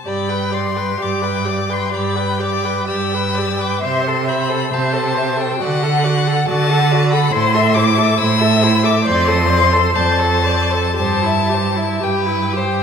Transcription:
0.05 0.89 G2 medium
0.05 0.31 G4 soft
0.05 0.31 D5 medium
0.05 0.55 B5 medium
0.29 0.53 B4 soft
0.29 0.54 G5 soft
0.51 0.78 G4 soft
0.51 0.78 D5 soft
0.51 1.03 C6 medium
0.77 1.00 B4 soft
0.77 1.00 G5 soft
1.00 1.83 G2 medium
1.00 1.24 G4 medium
1.00 1.25 D5 soft
1.00 1.75 D6 medium
1.22 1.47 B4 soft
1.22 1.48 G5 medium
1.45 1.71 G4 soft
1.45 1.72 D5 soft
1.70 1.93 B4 soft
1.70 1.92 G5 soft
1.70 1.96 C6 medium
1.93 2.78 G2 medium
1.93 2.18 G4 medium
1.93 2.18 D5 soft
1.93 2.42 B5 medium
2.16 2.41 B4 soft
2.16 2.42 G5 soft
2.39 2.67 G4 soft
2.39 2.65 D5 soft
2.39 2.87 D6 medium
2.64 2.88 B4 soft
2.64 2.86 G5 soft
2.87 3.72 G2 medium
2.87 3.16 G4 medium
2.87 3.13 D5 soft
2.87 3.63 E6 medium
3.12 3.40 B4 soft
3.12 3.36 G5 soft
3.35 3.61 G4 soft
3.35 3.58 D5 medium
3.56 3.82 B4 soft
3.56 3.80 G5 soft
3.61 3.83 D6 medium
3.81 4.62 C3 medium
3.81 4.09 C5 medium
3.81 4.03 E5 medium
3.81 4.30 C6 medium
4.02 4.27 C5 medium
4.08 4.29 A4 medium
4.25 4.51 C5 soft
4.25 4.50 E5 medium
4.25 4.75 B5 medium
4.49 4.71 A4 medium
4.49 4.70 C5 medium
4.71 5.51 C3 medium
4.71 4.95 C5 medium
4.71 4.95 E5 medium
4.71 5.42 A5 medium
4.93 5.16 A4 medium
4.93 5.19 C5 medium
5.15 5.39 C5 medium
5.15 5.41 E5 medium
5.37 5.58 A4 medium
5.37 5.60 C5 medium
5.37 5.63 G5 medium
5.59 6.38 D3 medium
5.59 5.85 F#4 medium
5.59 5.85 D5 medium
5.59 6.48 F#5 loud
5.83 6.06 A4 medium
5.83 6.05 F#5 medium
6.04 6.29 F#4 medium
6.04 6.28 D5 medium
6.27 6.48 A4 medium
6.27 6.48 F#5 medium
6.46 7.24 D3 medium
6.46 6.72 F#4 medium
6.46 6.70 D5 medium
6.46 7.11 A5 loud
6.68 6.94 A4 medium
6.68 6.93 F#5 medium
6.92 7.15 F#4 medium
6.92 7.12 D5 medium
7.11 7.33 A4 medium
7.11 7.32 F#5 medium
7.11 7.34 B5 medium
7.32 8.10 A2 medium
7.32 7.56 E4 medium
7.32 7.56 C5 medium
7.32 7.76 C6 loud
7.55 7.77 A4 medium
7.55 7.78 E5 medium
7.75 7.99 E4 medium
7.75 7.99 C5 medium
7.75 8.20 D6 loud
7.98 8.18 A4 medium
7.98 8.18 E5 medium
8.18 8.97 A2 medium
8.18 8.43 E4 medium
8.18 8.42 C5 medium
8.18 8.87 E6 loud
8.40 8.65 A4 medium
8.40 8.63 E5 medium
8.61 8.85 E4 medium
8.61 8.85 C5 medium
8.83 9.04 A4 medium
8.83 9.04 E5 medium
8.83 9.08 D6 loud
9.04 9.86 F2 medium
9.04 9.30 C5 medium
9.04 9.29 D5 medium
9.04 9.97 C6 loud
9.27 9.51 A4 medium
9.27 9.49 C5 medium
9.48 9.74 C5 medium
9.48 9.74 D5 medium
9.72 9.94 A4 medium
9.72 9.94 C5 medium
9.95 10.86 F2 medium
9.95 10.20 C5 medium
9.95 10.20 D5 medium
9.95 10.96 A5 loud
10.19 10.46 A4 medium
10.19 10.47 C5 medium
10.44 10.71 C5 medium
10.44 10.73 D5 medium
10.70 10.96 A4 medium
10.70 10.98 C5 medium
10.96 11.92 G2 medium
10.96 11.24 G4 medium
10.96 12.05 A5 loud
11.00 11.27 C5 medium
11.22 11.51 E4 medium
11.22 11.55 E5 medium
11.49 11.77 G4 medium
11.54 11.79 C5 soft
11.76 12.01 E4 medium
11.76 12.04 E5 medium
12.02 12.82 G2 medium
12.02 12.28 G4 medium
12.02 12.58 B4 medium
12.02 12.82 G5 medium
12.26 12.55 E4 soft
12.53 12.82 G4 medium
12.53 12.82 C5 medium

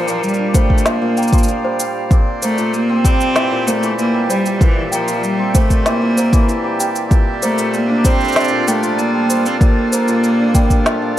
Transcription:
0.00 4.07 A#2 medium
0.00 0.25 F3 medium
0.00 0.85 F3 medium
0.00 0.54 G3 medium
0.00 1.17 A#3 medium
0.00 0.39 D4 medium
0.00 0.55 C5 medium
0.00 3.65 C5 medium
0.00 9.11 D5 medium
0.00 2.11 F5 medium
0.00 1.18 G5 medium
0.08 1.01 A#2 medium
0.08 shaker soft
0.23 0.56 G3 medium
0.23 shaker soft
0.28 shaker soft
0.34 shaker soft
0.39 4.12 D4 medium
0.54 1.64 G3 medium
0.54 0.87 A3 medium
0.54 0.70 C5 medium
0.54 kick loud
0.54 shaker medium
0.70 kick medium
0.78 shaker soft
0.85 1.32 F3 medium
0.85 1.79 A#3 medium
0.85 snare medium
0.85 shaker soft
1.02 2.10 A#2 medium
1.17 2.42 A#3 medium
1.17 1.32 G5 medium
1.17 shaker soft
1.22 shaker soft
1.28 shaker soft
1.33 1.48 F3 medium
1.33 kick loud
1.33 shaker medium
1.38 shaker medium
1.43 shaker medium
1.48 2.16 F3 medium
1.48 shaker soft
1.64 1.79 G3 medium
1.64 1.79 C5 medium
1.80 2.16 G3 medium
1.80 1.95 G5 medium
1.80 shaker medium
2.11 2.57 A#2 medium
2.11 8.43 C4 medium
2.11 kick loud
2.11 shaker soft
2.42 2.75 A3 medium
2.42 3.67 A#3 medium
2.42 2.57 C5 medium
2.42 shaker medium
2.58 3.50 A#2 medium
2.58 shaker soft
2.74 3.07 A#3 loud
2.74 8.82 G4 medium
2.74 shaker soft
2.89 5.39 C4 medium
3.05 4.13 G3 medium
3.05 3.69 C4 loud
3.05 3.20 G5 medium
3.05 kick medium
3.05 shaker medium
3.21 shaker soft
3.34 3.57 E3 medium
3.34 8.51 E5 medium
3.34 snare medium
3.34 shaker soft
3.52 4.60 A#2 medium
3.67 3.98 A3 medium
3.67 4.92 A#3 medium
3.67 3.82 C5 medium
3.67 shaker medium
3.83 3.98 E3 medium
3.83 shaker soft
3.99 4.66 E3 medium
3.99 4.28 A#3 medium
3.99 shaker soft
4.14 4.29 G3 medium
4.30 4.63 G3 medium
4.30 5.54 G3 medium
4.30 4.45 C5 medium
4.30 shaker medium
4.46 shaker soft
4.61 5.07 A#2 medium
4.61 4.92 E3 loud
4.61 kick loud
4.61 shaker soft
4.92 5.25 F3 medium
4.92 6.17 A#3 medium
4.92 5.07 G5 medium
4.92 shaker medium
5.08 6.01 A#2 medium
5.08 shaker soft
5.23 5.56 G3 medium
5.23 shaker soft
5.39 9.39 C4 medium
5.55 6.63 G3 medium
5.55 5.88 A3 medium
5.55 5.70 C5 medium
5.55 kick medium
5.55 shaker medium
5.70 kick medium
5.70 shaker soft
5.86 6.07 E3 medium
5.86 6.80 A#3 medium
5.86 snare medium
5.86 shaker soft
6.02 7.10 A#2 medium
6.17 7.42 A#3 medium
6.17 6.32 C5 medium
6.17 shaker medium
6.33 6.48 E3 loud
6.33 kick loud
6.33 shaker soft
6.49 7.16 E3 medium
6.49 shaker soft
6.64 6.79 G3 medium
6.80 7.16 G3 medium
6.80 6.95 G5 medium
6.80 shaker medium
6.96 shaker soft
7.11 7.57 A#2 medium
7.11 11.19 G3 medium
7.11 kick loud
7.11 shaker soft
7.42 7.76 A3 medium
7.42 8.67 A#3 medium
7.42 7.57 C5 medium
7.42 shaker medium
7.58 8.51 A#2 medium
7.58 shaker soft
7.74 8.07 A#3 medium
7.74 shaker soft
7.86 11.19 D4 medium
7.86 10.39 D4 medium
8.05 9.13 G3 medium
8.05 8.69 C4 loud
8.05 8.20 C5 medium
8.05 kick medium
8.05 shaker medium
8.21 11.19 A4 medium
8.21 shaker soft
8.24 shaker soft
8.28 shaker soft
8.32 8.82 F3 medium
8.32 snare medium
8.32 shaker soft
8.36 shaker soft
8.40 shaker soft
8.44 shaker soft
8.48 9.60 A#2 medium
8.48 shaker soft
8.60 11.19 F4 medium
8.67 9.00 A3 medium
8.67 9.92 A#3 medium
8.67 8.82 G5 medium
8.67 shaker medium
8.83 8.98 F3 medium
8.83 shaker soft
8.99 10.85 F3 medium
8.99 9.47 A#3 medium
8.99 shaker soft
9.14 9.29 G3 medium
9.30 10.54 G3 medium
9.30 9.45 C5 medium
9.30 shaker medium
9.46 9.61 C4 loud
9.46 shaker soft
9.61 10.07 A#2 medium
9.61 11.19 A#3 loud
9.61 kick loud
9.61 shaker soft
9.92 11.19 A#3 medium
9.92 10.07 C5 medium
9.92 shaker medium
10.08 11.01 A#2 medium
10.08 shaker soft
10.24 shaker soft
10.39 11.17 D4 medium
10.55 11.19 G3 medium
10.55 10.70 G5 medium
10.55 kick medium
10.55 shaker medium
10.70 kick medium
10.70 shaker soft
10.86 11.19 F3 medium
10.86 snare medium
10.86 shaker soft
11.02 11.19 A#2 medium

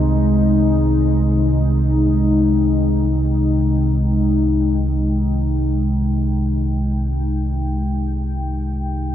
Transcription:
0.00 9.15 C2 medium
0.00 9.15 C3 medium
0.00 9.15 G#3 medium
0.00 9.15 D#4 medium
0.00 1.91 G#4 medium
0.00 9.15 G#4 medium
1.55 9.15 G5 medium

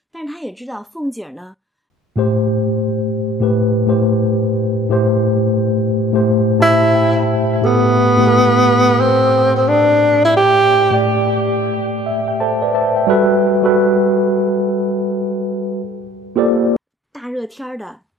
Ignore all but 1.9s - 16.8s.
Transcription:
2.16 3.22 A2 medium
2.16 3.23 A3 medium
2.16 3.24 G4 medium
2.16 3.24 C5 medium
3.40 3.82 A2 medium
3.40 3.83 A3 medium
3.40 3.83 G4 medium
3.40 3.84 B4 medium
3.86 4.80 A2 medium
3.86 4.81 A3 medium
3.86 4.81 G4 medium
3.86 4.82 C5 medium
4.89 5.95 A2 medium
4.89 5.96 A3 medium
4.89 5.96 G4 medium
4.89 5.97 C5 medium
6.12 6.55 A2 medium
6.12 6.55 A3 medium
6.12 6.56 G4 medium
6.12 6.56 C5 medium
6.59 7.53 A2 medium
6.59 7.53 A3 medium
6.59 7.25 E4 medium
6.59 7.54 G4 medium
6.59 7.54 C5 medium
6.59 6.92 A5 medium
6.95 7.14 G5 medium
7.16 7.59 E5 medium
7.62 8.10 A2 medium
7.62 8.10 A3 medium
7.62 9.02 B3 medium
7.62 8.11 G4 medium
7.62 8.11 A4 medium
8.17 9.34 A2 medium
8.17 9.34 A3 medium
8.17 9.35 G4 medium
8.17 8.24 B4 medium
8.27 9.38 A4 medium
9.01 9.55 C4 medium
9.56 9.70 C4 medium
9.68 10.23 D4 medium
10.25 10.35 E4 medium
10.37 11.00 G4 loud
10.91 12.07 A2 medium
10.91 12.07 A3 medium
10.91 12.08 G4 medium
10.91 12.07 D5 medium
12.06 12.26 E5 medium
12.28 12.39 G5 medium
12.40 12.61 A4 soft
12.40 12.60 C5 medium
12.40 12.71 A5 medium
12.62 12.73 B4 medium
12.62 12.73 D5 medium
12.75 12.95 C5 soft
12.75 12.94 E5 medium
12.75 13.06 A5 medium
12.96 13.28 E5 soft
12.96 13.28 G5 medium
13.07 13.55 G3 loud
13.07 13.56 F#4 medium
13.07 13.56 A4 medium
13.07 13.57 B4 loud
13.62 14.79 G3 medium
13.62 14.79 F#4 medium
13.62 14.80 A4 medium
13.62 14.81 B4 medium
16.36 16.77 A#3 medium
16.36 16.77 F4 medium
16.36 16.77 G4 medium
16.36 16.77 A4 medium
16.36 16.77 C5 medium
16.36 16.77 D5 medium

